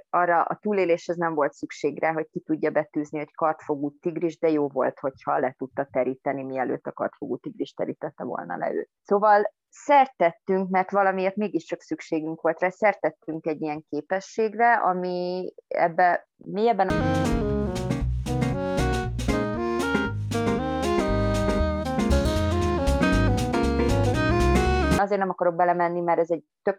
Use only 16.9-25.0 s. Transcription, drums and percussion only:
16.98 brush sweep soft
17.14 snare soft
17.24 snare soft
17.24 hi-hat pedal soft
17.50 brush sweep soft
17.75 snare soft
17.75 hi-hat pedal soft
17.90 snare soft
18.01 brush sweep soft
18.26 snare soft
18.26 hi-hat pedal soft
18.41 snare soft
18.52 brush sweep soft
18.77 snare soft
18.77 hi-hat pedal medium
18.92 snare soft
19.03 brush sweep soft
19.19 snare soft
19.28 snare soft
19.28 hi-hat pedal soft
19.54 brush sweep soft
19.79 snare soft
19.79 hi-hat pedal medium
19.95 snare soft
20.05 brush sweep soft
20.31 snare soft
20.31 hi-hat pedal soft
20.46 snare soft
20.56 brush sweep soft
20.82 snare soft
20.82 hi-hat pedal soft
20.98 snare soft
21.08 brush sweep soft
21.34 snare soft
21.34 hi-hat pedal soft
21.49 snare soft
21.59 brush sweep soft
21.85 hi-hat pedal soft
21.99 snare soft
22.10 brush sweep soft
22.10 kick medium
22.10 snare soft
22.10 crash medium
22.25 kick medium
22.25 crash medium
22.35 hi-hat pedal medium
22.51 snare soft
22.61 brush sweep soft
22.61 snare soft
22.87 snare medium
22.87 hi-hat pedal medium
23.01 snare soft
23.12 brush sweep soft
23.12 snare soft
23.37 snare medium
23.37 hi-hat pedal soft
23.52 snare soft
23.63 brush sweep soft
23.63 snare soft
23.88 snare medium
23.88 hi-hat pedal soft
24.03 snare soft
24.14 brush sweep soft
24.14 snare soft
24.29 kick soft
24.40 snare medium
24.40 hi-hat pedal soft
24.55 snare medium
24.55 ride medium
24.65 brush sweep soft
24.91 snare medium
24.91 hi-hat pedal medium

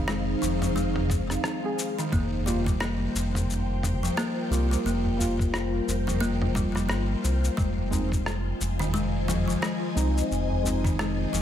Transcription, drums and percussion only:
0.08 cross-stick loud
0.08 shaker soft
0.43 shaker medium
0.62 mid tom medium
0.62 shaker soft
0.77 shaker soft
0.96 mid tom medium
1.10 kick loud
1.10 mid tom medium
1.10 shaker medium
1.30 cross-stick soft
1.30 shaker soft
1.44 cross-stick loud
1.44 shaker soft
1.79 shaker medium
1.99 shaker soft
2.12 kick loud
2.12 shaker soft
2.33 udu medium
2.47 udu medium
2.47 shaker medium
2.66 kick loud
2.66 shaker soft
2.81 cross-stick loud
2.81 shaker soft
3.16 shaker medium
3.35 mid tom medium
3.35 shaker soft
3.50 shaker soft
3.83 mid tom medium
3.83 shaker medium
4.04 shaker soft
4.17 cross-stick loud
4.17 shaker soft
4.53 shaker medium
4.73 shaker soft
4.87 shaker soft
5.05 udu medium
5.20 udu medium
5.20 shaker medium
5.39 kick loud
5.39 shaker soft
5.54 cross-stick loud
5.54 shaker soft
5.89 shaker medium
6.08 mid tom medium
6.08 shaker soft
6.23 shaker soft
6.42 mid tom medium
6.55 kick loud
6.55 mid tom medium
6.55 shaker medium
6.76 cross-stick soft
6.76 shaker soft
6.89 cross-stick loud
6.89 shaker soft
7.25 shaker medium
7.44 shaker soft
7.58 kick loud
7.58 shaker soft
7.77 udu medium
7.91 udu loud
7.91 shaker medium
8.12 kick loud
8.12 shaker soft
8.26 cross-stick loud
8.26 shaker soft
8.61 shaker medium
8.80 mid tom medium
8.80 shaker soft
8.95 shaker soft
9.28 mid tom medium
9.28 shaker medium
9.49 shaker soft
9.63 cross-stick medium
9.63 shaker soft
9.97 shaker medium
10.18 shaker soft
10.32 shaker soft
10.51 udu medium
10.65 udu medium
10.65 shaker medium
10.84 kick loud
10.84 shaker soft
10.99 cross-stick loud
10.99 shaker soft
11.34 shaker medium

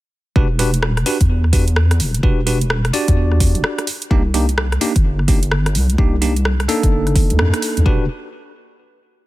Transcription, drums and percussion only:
0.36 kick loud
0.59 open hi-hat loud
0.74 closed hi-hat medium
0.83 cross-stick loud
0.97 cross-stick medium
0.97 closed hi-hat soft
1.06 open hi-hat loud
1.21 kick loud
1.21 closed hi-hat medium
1.44 cross-stick soft
1.53 kick loud
1.53 open hi-hat loud
1.68 closed hi-hat medium
1.76 cross-stick loud
1.91 cross-stick medium
1.91 closed hi-hat medium
2.00 open hi-hat loud
2.14 closed hi-hat medium
2.23 kick loud
2.47 open hi-hat loud
2.61 closed hi-hat medium
2.70 cross-stick loud
2.85 cross-stick medium
2.85 closed hi-hat soft
2.94 open hi-hat loud
3.08 kick loud
3.08 closed hi-hat medium
3.32 cross-stick soft
3.40 kick loud
3.40 open hi-hat loud
3.55 closed hi-hat medium
3.64 cross-stick loud
3.79 cross-stick medium
3.79 closed hi-hat medium
3.87 open hi-hat loud
4.02 closed hi-hat medium
4.11 kick loud
4.34 open hi-hat loud
4.49 closed hi-hat medium
4.58 cross-stick loud
4.72 cross-stick medium
4.72 closed hi-hat soft
4.81 open hi-hat loud
4.96 kick loud
4.96 closed hi-hat medium
5.19 cross-stick soft
5.28 kick loud
5.28 open hi-hat loud
5.43 closed hi-hat medium
5.52 cross-stick loud
5.66 cross-stick medium
5.66 closed hi-hat medium
5.75 open hi-hat loud
5.90 closed hi-hat medium
5.98 kick loud
6.22 open hi-hat loud
6.36 closed hi-hat medium
6.45 cross-stick loud
6.60 cross-stick medium
6.60 closed hi-hat soft
6.69 open hi-hat loud
6.83 kick loud
6.83 closed hi-hat medium
7.07 cross-stick soft
7.07 closed hi-hat soft
7.16 kick loud
7.16 open hi-hat loud
7.30 closed hi-hat medium
7.39 cross-stick loud
7.54 cross-stick medium
7.54 closed hi-hat medium
7.62 open hi-hat loud
7.77 closed hi-hat medium
7.86 kick loud

